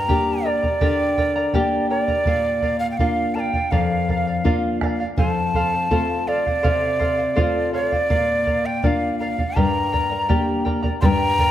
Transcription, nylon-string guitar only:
0.08 A#3 D4 G4
0.81 D3
1.54 A#3 D4 G4
2.27 A#2
2.99 A#3 D4 F4
3.72 F2
4.44 A#3 D4 F4
5.18 F2
5.91 A3 C4 F4
6.64 C3
7.36 A3 C4 F4
8.10 A#2
8.84 A#3 D4 F4
9.57 G2
10.29 A#3 D4 G4
11.03 G2

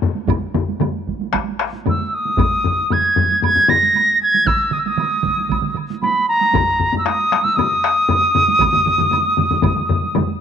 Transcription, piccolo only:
1.89 E6
2.06 E6
2.14 D#6
2.93 G#6
3.43 G#6
3.70 A#6
4.23 G#6
4.47 E6
4.73 D#6
4.79 E6
4.87 D#6
6.02 B5
6.29 A#5
6.98 E6
7.05 D#6
7.44 E6
7.56 D#6

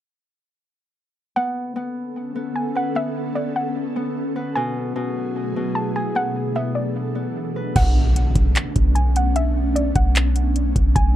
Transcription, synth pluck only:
1.36 F#5
2.56 G#5
2.77 F#5
2.96 E5
3.35 D5
3.56 F#5
4.55 G#5
5.75 A5
5.96 G#5
6.16 F#5
6.56 E5
6.75 D5
7.76 F#5
8.95 G#5
9.16 F#5
9.36 E5
9.76 D5
9.96 F#5
10.96 G#5

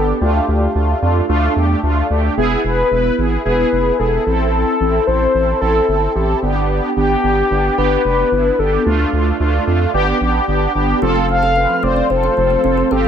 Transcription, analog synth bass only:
Already playing: G1
0.21 D2
0.48 D2
0.75 D2
1.02 F2
1.29 D2
1.56 E2
1.83 D2
2.10 D2
2.37 E1
2.64 E1
2.91 E1
3.18 G#1
3.45 E1
3.72 F1
4.00 E1
4.27 A1
4.80 A1
5.08 A1
5.35 A1
5.62 A1
5.88 G1
6.15 A1
6.42 G1
6.97 G1
7.24 G1
7.51 G1
7.78 G1
8.05 F1
8.32 G1
8.59 G1
8.86 D2
9.13 D2
9.40 D2
9.67 F2
9.94 G1
10.21 A1
10.48 G1
10.75 G1
11.02 F1
11.83 F1
12.10 F1
12.37 F1
12.64 F1
12.91 G1

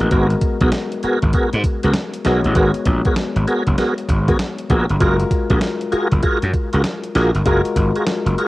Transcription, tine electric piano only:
Already playing: G#3 B3 F#4 A#4
2.25 G#3 B3 F#4 C#5
4.99 G#3 F4 F#4 G#4
5.09 A#4
7.45 G#3 F4 F#4 A#4

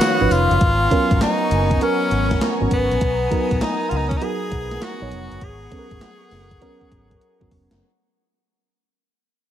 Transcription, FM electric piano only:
Already playing: D#3 F3 C#4 D#4 A#4 B4
0.21 F3 C#4 D#4 B4
0.91 F#3 B3 C#4 A#4
1.81 F#3 B3 C#4 A#4
2.61 F#3 B3 C#4 A#4
3.31 F#3 B3 D#4 A#4
4.21 F#3 B3 D#4 A#4
5.01 F#3 B3 D#4 C#5
5.71 F#3 B3 C#4 A4
5.78 A#4
6.61 F#3 B3 C#4 A#4
7.41 F#3 B3 C#4 A#4

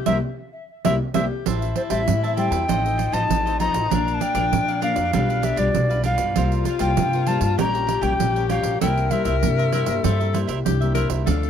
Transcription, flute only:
0.07 E5
0.85 E5
1.14 E5
1.76 C5
1.91 E5
2.38 G5
3.13 A5
3.60 A#5
4.14 A5
4.22 G5
4.83 F5
5.44 E5
5.58 D5
6.05 F5
6.81 G5
7.27 A5
7.60 A#5
8.02 G5
8.50 F5
8.82 G5
9.11 E5
9.26 E5

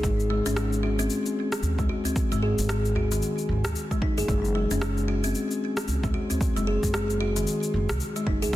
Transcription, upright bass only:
0.03 G#1
0.46 G#1
1.63 D#2
1.79 C#2
2.32 G#1
2.58 G#1
3.49 G#1
3.65 D#2
4.18 F#1
4.28 F#1
4.71 F#1
5.88 C#2
6.03 A#1
6.57 F#1
6.83 F#1
7.74 F#1
7.89 C#2
8.27 F#1
8.43 C#2

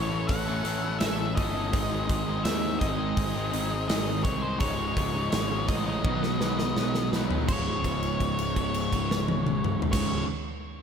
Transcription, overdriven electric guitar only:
Already playing: A2 E3 A3 C#4
0.10 A3 C#4 E4 A4
0.46 A3 C#4 E4 A4
0.63 A3 C#4 E4 A4
0.82 A3 C#4 E4 A4
0.99 A2 E3 A3 C#4 E4 A4
1.35 A3 C#4 E4 A4
1.71 G#2 D#3 G#3 C4 D#4 G#4
2.07 G#3 C4 D#4 G#4
2.26 G#3 C4 D#4 G#4
2.42 G#2 D#3 G#3 C4 D#4 G#4
2.80 G#3 C4 D#4 G#4
2.98 G#3 C4 D#4 G#4
3.33 G#3 C4 D#4 G#4
3.51 G#3 C4 D#4 G#4
3.70 G#3 C4 D#4 G#4
3.87 G#2 D#3 G#3 C4 D#4 G#4
4.24 G#3 C4 D#4 G#4
4.58 C#2 G#2 C#3 G#3 D#4
4.95 G#2 C#3 G#3 D#4
5.13 C#3 G#3 D#4
5.32 C#2 G#2 C#3 G#3 D#4
5.67 G#2 C#3 G#3 D#4
5.87 C#3 G#3 D#4
6.03 B2 F#3 B3 D#4 F#4 B4
6.21 B3 D#4 F#4 B4
6.39 B3 D#4 F#4 B4
6.58 B3 D#4 F#4 B4
6.76 B2 F#3 B3 D#4 F#4 B4
7.12 B3 D#4 F#4 B4
7.48 C#2 G#2 C#3
9.91 C#2 G#2
9.95 C#3

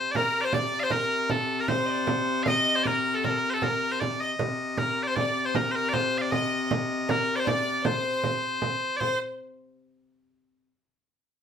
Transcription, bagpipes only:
Already playing: C5
0.11 D5
0.16 A#4
0.41 C5 D5
0.54 D5
0.80 C5 F5
0.91 A#4
1.31 A4
1.60 A#4
1.69 C5
2.43 F5
2.48 D#5
2.76 C5
2.83 A#4 D5
3.15 A4
3.25 A#4
3.50 A4 C5
3.63 A#4
3.92 C5
4.00 D5
4.21 D#5
4.78 A#4
5.03 D5
5.07 C5
5.15 D5
5.45 C5
5.56 A#4
5.72 C5
5.76 A#4
5.89 D5
5.93 C5
6.18 D5 F5
6.32 D#5
7.10 A#4
7.36 C5 D5
7.48 D5
7.86 C5
8.97 C5 D5

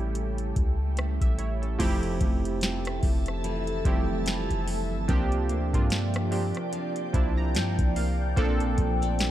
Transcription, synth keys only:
Already playing: G3 A3 C#4 E4 G4 A4
1.22 G4 E5
1.38 E4 C#5
1.62 C#4 A4
1.79 F3 A3 C4 E4 G4
3.85 F3 G3 C4 E4 G4
3.92 A3
5.08 F3 A#3 C4 D4 G4
5.73 F3 A#3 C4 D4 F4
6.31 F3 A#3 C4 D4 G4
7.13 F3 A#3 C4 D4 E4 A5
7.37 A#5
7.55 G5
7.96 F5
8.36 F3 A#3 C4 D4 A4

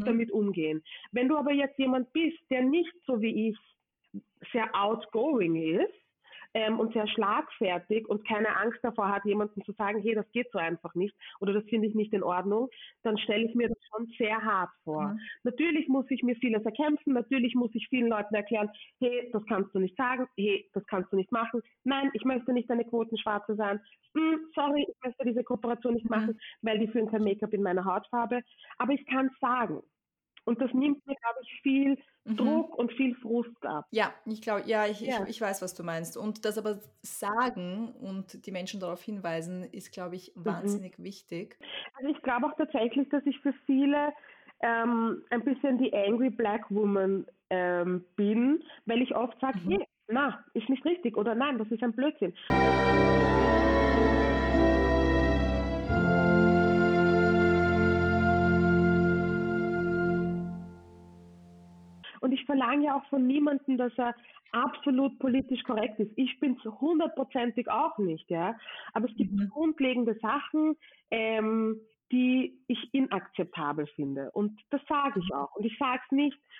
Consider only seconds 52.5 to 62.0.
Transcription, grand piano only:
Already playing: C2
52.89 G2
53.40 A#3 C#4 E4
53.94 A#3
54.53 A#3 C#4 E4
55.21 G2
55.89 F2
55.96 F3
56.03 A3
56.10 C4
56.17 F4
56.24 C5

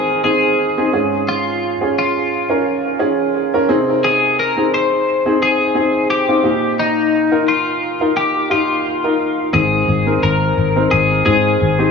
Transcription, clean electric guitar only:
Already playing: G#4
0.24 G#4
1.29 F4
1.99 F4
4.04 G#4
4.39 A#4
4.74 C5
5.43 G#4
6.10 G4
6.80 D#4
7.48 F4
8.17 G4
8.51 F4
9.54 G#4
10.23 A#4
10.91 G#4
11.26 G#4

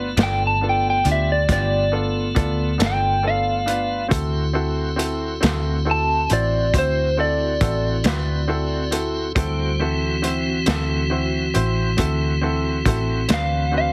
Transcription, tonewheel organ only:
Already playing: A3 B3 F4
4.11 C4 E4 F#4
9.37 G3 F#4 C5
9.80 E3 C4 F#4

